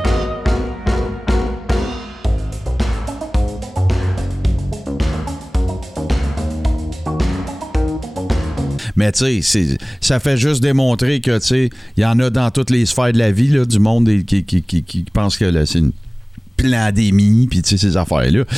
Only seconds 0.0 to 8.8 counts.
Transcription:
<<
  \new Staff \with { instrumentName = "Alto saxophone" } { \time 4/4 \key gis \minor \tempo 4 = 109 dis''4 r2. | r1 | r1 | r1 | }
  \new Staff \with { instrumentName = "Clean electric guitar" } { \time 4/4 \key gis \minor r1 | gis16 r8 b16 r8 cis'16 dis'16 r8 b16 cis'16 r8 ais16 r16 | fis16 r16 gis16 r8 ais16 cis'16 r8 dis'16 r16 cis'16 r16 ais16 gis16 r16 | dis'16 r8 fis'16 r8 cis'16 dis'16 r8 ais16 cis'16 r8 ais16 r16 | }
  \new Staff \with { instrumentName = "Analog polysynth" } { \time 4/4 \key gis \minor <gis ais b fis' ais'>8 r16 <gis ais b fis' ais'>8 r16 <gis ais b fis' ais'>8 r16 <gis ais b fis' ais'>8 r16 <gis ais b fis' ais'>8 r8 | r1 | r1 | r1 | }
  \new Staff \with { instrumentName = "Analog synth pad" } { \time 4/4 \key gis \minor <fis b ais'>1 | r1 | r1 | r1 | }
  \new Staff \with { instrumentName = "Analog synth bass" } { \clef bass \time 4/4 \key gis \minor gis,,8 r16 gis,,8 r16 gis,,8 r16 gis,,8 r16 gis,,8 r8 | gis,,8. b,,16 gis,,8 r8 gis,8 r16 fis,16 fis,8 fis,,8~ | fis,,8. cis,16 dis,8 r8 fis,8 r16 dis,16 cis,8 dis,8~ | dis,8. dis,16 fis,8 r8 dis8 r16 fis,16 dis,8 cis,8 | }
  \new DrumStaff \with { instrumentName = "Drums" } \drummode { \time 4/4 <cymc bd sn>8. <bd sn>16 r8 <bd sn>8 r16 <bd sn>8. <cymc bd sn>4 | <hh bd>16 hh16 hh16 hh16 <hc bd sn>16 hh16 hh16 hh16 <hh bd>16 hh16 hh16 hh16 <hc bd sn>16 hh16 hh16 hh16 | <hh bd>16 hh16 hh16 hh16 <hc bd sn>16 hh16 hh16 hh16 <hh bd>16 hh16 hh16 hh16 <hc bd sn>16 hh16 hh16 hh16 | <hh bd>16 hh16 hh16 hh16 <hc bd sn>16 hh16 hh16 hh16 <hh bd>16 hh16 hh16 hh16 <hc bd sn>16 hh16 hh16 hh16 | }
>>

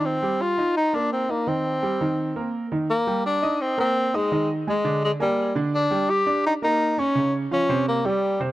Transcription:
<<
  \new Staff \with { instrumentName = "Grand piano" } { \time 4/4 \key c \minor \tempo 4 = 169 <ees ees'>8 <g g'>4 <ees' ees''>4 <bes bes'>4 <ees' ees''>8 | <ees ees'>4 <g g'>8 <ees ees'>4 <bes bes'>4 <ees ees'>8 | r8 <g g' g''>4 <ees' ees'' ees'''>4 <bes bes' bes''>4 <ees' ees'' ees'''>8 | <ees ees' ees''>4 <aes aes' aes''>8 <d d' d''>4 <bes bes' aes''>4 <d d' d''>8~ |
<d d' d''>8 <g g' g''>4 <d' d'' d'''>4 <bes bes' bes''>4 <des' des'' des'''>8 | <des des' des''>4 <f f' f''>8 <c c' c''>4 <g g' g''>4 <c c' c''>8 | }
  \new Staff \with { instrumentName = "Tenor saxophone" } { \time 4/4 \key c \minor c'4 f'4 ees'8 d'8 c'8 bes8 | c'2. r4 | bes4 d'4 c'8 c'4 aes8~ | aes8 r8 aes4 aes8 g4 r8 |
d'4 g'4 ees'8 ees'4 des'8~ | des'8 r8 des'4 bes8 g4 r8 | }
>>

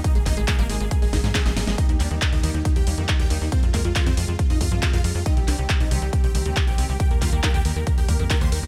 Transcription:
<<
  \new Staff \with { instrumentName = "Supersaw synth" } { \time 4/4 \key ees \major \tempo 4 = 138 <ees' ees''>16 aes'16 <ees' ees''>16 aes'16 aes'16 <bes bes'>16 aes'16 aes'16 aes'16 <aes aes'>16 aes'16 aes'16 aes'16 <aes aes'>16 aes'16 aes'16 | <ees' ees''>16 ees'16 <d' d''>16 ees'16 ees'16 <ees' ees''>16 ees'16 ees'16 ees'16 <g' g''>16 ees'16 ees'16 ees'16 <g' g''>16 ees'16 ees'16 | <c' c''>16 f'16 <bes bes'>16 f'16 f'16 <c' c''>16 f'16 f'16 f'16 <ees' ees''>16 f'16 f'16 f'16 <f' f''>16 f'16 f'16 | <ees' ees''>16 g'16 <d' d''>16 g'16 r16 <ees' ees''>16 g'16 g'16 g'16 <g' g''>16 g'16 g'16 g'16 <g' g''>16 g'16 g'16 |
<g' g''>16 bes'16 <f' f''>16 bes'16 bes'16 <g' g''>16 bes'16 bes'16 bes'16 <g' g''>16 bes'16 bes'16 bes'16 <c'' c'''>16 bes'16 bes'16 | }
  \new Staff \with { instrumentName = "String section" } { \clef bass \time 4/4 \key ees \major <c aes bes ees'>8 <c aes bes ees'>16 <c aes bes ees'>16 <c aes bes ees'>8 <c aes bes ees'>8 <c aes bes ees'>8 <c aes bes ees'>16 <c aes bes ees'>8 <c aes bes ees'>16 <c aes bes ees'>8 | <ees g bes g'>8 <ees g bes g'>16 <ees g bes g'>16 <ees g bes g'>8 <ees g bes g'>8 <ees g bes g'>8 <ees g bes g'>16 <ees g bes g'>8 <ees g bes g'>16 <ees g bes g'>8 | <c f aes f'>8 <c f aes f'>16 <c f aes f'>16 <c f aes f'>8 <c f aes f'>8 <c f aes f'>8 <c f aes f'>16 <c f aes f'>8 <c f aes f'>16 <c f aes f'>8 | <ees g c' g'>8 <ees g c' g'>16 <ees g c' g'>16 <ees g c' g'>8 <ees g c' g'>8 <ees g c' g'>8 <ees g c' g'>16 <ees g c' g'>8 <ees g c' g'>16 <ees g c' g'>8 |
<ees g bes g'>8 <ees g bes g'>16 <ees g bes g'>16 <ees g bes g'>8 <ees g bes g'>8 <ees g bes g'>8 <ees g bes g'>16 <ees g bes g'>8 <ees g bes g'>16 <ees g bes g'>8 | }
  \new Staff \with { instrumentName = "Acid bass" } { \clef bass \time 4/4 \key ees \major aes16 aes16 c'16 aes16 aes16 g16 aes16 aes16 aes16 aes16 ees'16 aes16 c'16 c'16 aes,16 aes16 | ees16 ees16 g16 ees16 ees'16 d16 ees16 ees16 ees16 ees16 g16 ees16 ees'16 d16 ees16 ees16 | f16 f16 aes16 f16 f'16 ees16 f16 f16 f16 f16 aes16 f16 f'16 ees16 f16 f16 | c16 c16 ees16 c16 c'16 bes,16 c16 c16 c16 c16 ees16 c16 c'16 bes,16 c16 c16 |
ees16 ees16 g16 ees16 ees'16 d16 ees16 ees16 ees16 ees16 g16 ees16 ees'16 d16 ees16 ees16 | }
  \new Staff \with { instrumentName = "Analog synth bass" } { \clef bass \time 4/4 \key ees \major r16 aes,,16 aes,,16 aes,,16 r16 aes,,16 aes,,16 aes,,16 r16 aes,,16 aes,,16 aes,16 r16 aes,,16 aes,,16 aes,,16 | r16 ees,16 ees,16 ees,16 r16 ees,16 ees,16 ees,16 r16 ees,16 ees,16 f,16 r16 ees,16 ees,16 ees,16 | r16 f,16 f,16 f,16 r16 f,16 f,16 f,16 r16 f,16 f,16 g,16 r16 f,16 f,16 f,16 | r16 c,16 c,16 c,16 r16 c,16 c,16 c,16 r16 c,16 c,16 d,16 r16 c,16 c,16 c,16 |
r16 ees,16 ees,16 ees,16 r16 ees,16 ees,16 ees,16 r16 ees,16 ees,16 f,16 r16 ees,16 ees,16 ees,16 | }
  \new DrumStaff \with { instrumentName = "Drums" } \drummode { \time 4/4 <hh bd>16 hh16 <hc hho bd>16 hh16 <hc hh bd>16 hh16 hho16 hh16 <hh bd>16 hho16 <hho bd sn>16 <hh sn>16 <hc hh bd sn>16 <hh sn>16 <hho sn>16 <hh sn>16 | <hh bd>16 hh16 <hc hho>16 hh16 <hc hh bd>16 hh16 hho16 hh16 <hh bd>16 hh16 hho16 hh16 <hc hh bd>16 hh16 hho8 | <hh bd>16 hh16 <hc hho bd>16 hh16 <hc hh bd>16 hh16 hho16 hh16 <hh bd>16 hho16 <hho bd>16 hh16 <hc hh bd>16 hh16 hho8 | <hh bd>16 hh16 <hc hho>16 hh16 <hc hh bd>16 hh16 hho16 hh16 <hh bd>16 hh16 hho16 hh16 <hc hh bd>16 hh16 hho8 |
<hh bd>16 hh16 <hc hho bd>16 hh16 <hc hh bd>16 hh16 hho16 hh16 <hh bd>16 hho16 <hho bd>16 hh16 <hc hh bd>16 hh16 hho8 | }
>>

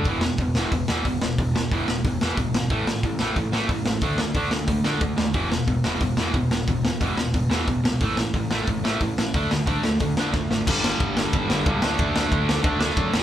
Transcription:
<<
  \new Staff \with { instrumentName = "Distorted electric guitar" } { \clef bass \time 4/4 \key d \lydian \tempo 4 = 181 <e, b, e>8 <e, b,>8 <e, b,>8 <e, b, e>8 <e, b,>8 <e, b, e>8 <e, b,>8 <e, b,>8 | <e, b,>8 <e, b,>8 <e, b, e>8 <e, b,>8 <e, b,>8 <e, b, e>8 <e, b,>8 <e, b,>8 | <a, e a>8 <a, e>8 <a, e>8 <a, e a>8 <a, e>8 <a, e a>8 <a, e>8 <a, e>8 | <d a d'>8 <d a>8 <d a d'>8 <d a>8 <d a>8 <d a d'>8 <d a>8 <d a>8 |
<e, b, e>8 <e, b,>8 <e, b,>8 <e, b, e>8 <e, b,>8 <e, b, e>8 <e, b,>8 <e, b,>8 | <e, b,>8 <e, b,>8 <e, b, e>8 <e, b,>8 <e, b,>8 <e, b, e>8 <e, b,>8 <e, b,>8 | <a, e a>8 <a, e>8 <a, e>8 <a, e a>8 <a, e>8 <a, e a>8 <a, e>8 <a, e>8 | <d a d'>8 <d a>8 <d a d'>8 <d a>8 <d a>8 <d a d'>8 <d a>8 <d a>8 |
<g, d g>2~ <g, d g>8 <g, d g>8 <g, d g>8 <d a d'>8~ | <d a d'>2 <d a d'>8 <d a d'>4 <e, b, e>8 | }
  \new Staff \with { instrumentName = "Picked electric bass" } { \clef bass \time 4/4 \key d \lydian e,,4 e,,8 e,,8 e,,8 e,8 e,,8 e,,8 | e,,4 e,,8 e,,8 e,,8 e,8 e,,8 gis,,8 | a,,4 a,,8 a,,8 a,,8 a,8 a,,8 a,,8 | d,4 d,8 d,8 d,8 d8 d,8 dis,8 |
e,,4 e,,8 e,,8 e,,8 e,8 e,,8 e,,8 | e,,4 e,,8 e,,8 e,,8 e,8 e,,8 b,,8 | a,,4 a,,8 a,,8 a,,8 a,8 a,,8 a,,8 | d,4 d,8 d,8 d,8 d8 d,8 gis,,8 |
g,,8 g,,8 g,,4 g,,8 g,,8 cis,8 d,8 | d,4 d,4 d,4 fis,8 e,,8 | }
  \new DrumStaff \with { instrumentName = "Drums" } \drummode { \time 4/4 <hho bd>8 sn8 <hho bd>8 sn8 <hho bd>8 sn8 <hho bd>8 sn8 | <hho bd>8 sn8 <hho bd>8 sn8 <hho bd>8 sn8 <hho bd>8 sn8 | <hho bd>8 sn8 <hho bd>8 sn8 <hho bd>8 sn8 <hho bd>8 sn8 | <hho bd>8 sn8 <hho bd>8 sn8 <hho bd>8 sn8 <hho bd>8 sn8 |
<hho bd>8 sn8 <hho bd>8 sn8 <hho bd>8 sn8 <hho bd>8 sn8 | <hho bd>8 sn8 <hho bd>8 sn8 <hho bd>8 sn8 <hho bd>8 sn8 | <hho bd>8 sn8 <hho bd>8 sn8 <hho bd>8 sn8 <hho bd>8 sn8 | <hho bd>8 sn8 <hho bd>8 sn8 <hho bd>8 sn8 <bd sn>8 sn8 |
<cymc bd>8 sn8 <bd cymr>8 sn8 <bd cymr>8 sn8 <bd cymr>8 sn8 | <bd cymr>8 sn8 <bd cymr>8 sn8 <bd cymr>8 sn8 <bd cymr>8 sn8 | }
>>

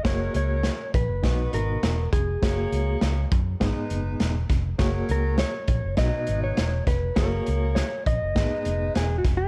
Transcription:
<<
  \new Staff \with { instrumentName = "Clean electric guitar" } { \time 4/4 \key fis \major \tempo 4 = 101 cis''8 cis''4 b'4 ais'4 gis'8~ | gis'4 r2. | r8 ais'8 cis''4 dis''8. cis''8. b'8 | ais'4 cis''8 dis''4. \tuplet 3/2 { gis'8 fis'8 gis'8 } | }
  \new Staff \with { instrumentName = "Reed electric piano" } { \time 4/4 \key fis \major <ais fis' gis' cis''>4~ <ais fis' gis' cis''>16 r8. <b dis' fis' dis''>4~ <b dis' fis' dis''>16 r8. | <ais fis' gis' cis''>4~ <ais fis' gis' cis''>16 r8. <b dis' gis' dis''>4~ <b dis' gis' dis''>16 r8. | <ais fis' gis' cis''>4~ <ais fis' gis' cis''>16 r8. <b dis' fis' dis''>4~ <b dis' fis' dis''>16 r8. | <ais fis' gis' bis' cis''>4~ <ais fis' gis' bis' cis''>16 r8. <ais b dis' gis' dis''>4~ <ais b dis' gis' dis''>16 r8. | }
  \new Staff \with { instrumentName = "Reed electric piano" } { \clef bass \time 4/4 \key fis \major r2 b,4. r8 | r2 gis,4. r8 | r2 b,4. r8 | r2 gis,4. r8 | }
  \new Staff \with { instrumentName = "Saxophone section" } { \time 4/4 \key fis \major <fis cis' ais'>4. r8 <b fis' dis''>4. r8 | <ais gis' cis''>4. r8 <gis dis' b'>4. r8 | <fis cis' ais'>4. r8 <fis dis' b'>4. r8 | <ais gis' cis''>4. r8 <gis dis' b'>4. r8 | }
  \new Staff \with { instrumentName = "Fingered electric bass" } { \clef bass \time 4/4 \key fis \major fis,,8 cis,8. r16 ais,,16 fis,,16 b,,8 gis,,8 e,,8 eis,,8 | fis,,8 cis,8 cis,8 fis,8 gis,,16 r16 fis,,8 e,,8 eis,,8 | fis,,8 cis,8. r16 ais,,16 fis,,16 b,,16 r16 gis,,8 e,,8 eis,,8 | fis,,8 cis,8. r16 ais,,16 fis,,16 gis,,16 r16 eis,,8 e,,8 eis,,8 | }
  \new DrumStaff \with { instrumentName = "Drums" } \drummode { \time 4/4 <hh bd sn>8 hh8 <hh sn>8 <hh bd>8 <hh bd sn>8 hh8 <hh sn>8 <hh bd>8 | <hh bd sn>8 hh8 <hh sn>8 <hh bd>8 <hh bd sn>8 hh8 <hh sn>8 <hh bd sn>8 | <hh bd sn>8 hh8 <hh sn>8 <hh bd>8 <hh bd sn>8 hh8 <hh sn>8 <hh bd sn>8 | <hh bd sn>8 hh8 <hh sn>8 <hh bd>8 <hh bd sn>8 hh8 <hh sn>8 <hh bd sn>8 | }
>>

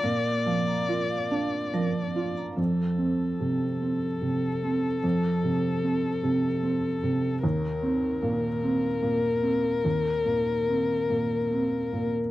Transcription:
<<
  \new Staff \with { instrumentName = "Vibraphone" } { \time 3/4 \key f \mixolydian \tempo 4 = 73 bes'16 r16 f''16 bes''16 bes'16 f''16 f''16 r16 bes'16 r16 f''16 bes''16 | r2. | r2. | r2. |
r2. | }
  \new Staff \with { instrumentName = "Violin" } { \time 3/4 \key f \mixolydian d''2~ d''8. r16 | a'2.~ | a'2. | bes'2.~ |
bes'2~ bes'8. r16 | }
  \new Staff \with { instrumentName = "Felt piano" } { \clef bass \time 3/4 \key f \mixolydian <bes, f'>8 f8 f'8 d'8 f8 f'8 | f,8 c'8 c8 c'8 c8 c'8 | f,8 c8 c'8 c8 c'8 c8 | ees,8 c'8 bes,8 c'8 bes,8 c'8 |
ees,8 bes,8 c'8 bes,8 c'8 bes,8 | }
>>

